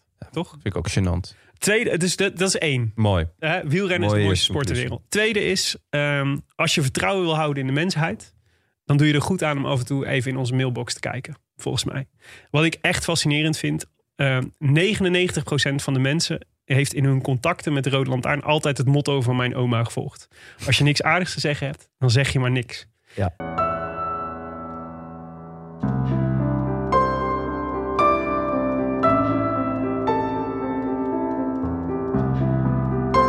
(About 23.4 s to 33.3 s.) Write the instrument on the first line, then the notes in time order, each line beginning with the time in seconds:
grand piano
Already playing: E2 B3 C#4 E4 G#4 F#5 F#6
23.58 E5 E6
25.83 C2
26.11 E4
26.40 D4
26.67 G4
26.92 A4 C5 C6
27.21 G4
27.48 D4
27.74 G4
27.99 E4 D5 D6
28.26 D4
28.53 C4
28.79 G4
29.03 A1 E5 E6
29.31 E4
29.56 C4
29.83 G4
30.07 A4 A5
30.36 G4
30.62 C4
30.86 G4
31.12 E4
31.37 C4
31.63 E2
31.89 G4
32.14 C2
32.41 E4
32.65 B3
32.91 G4
33.14 A4 C5 C6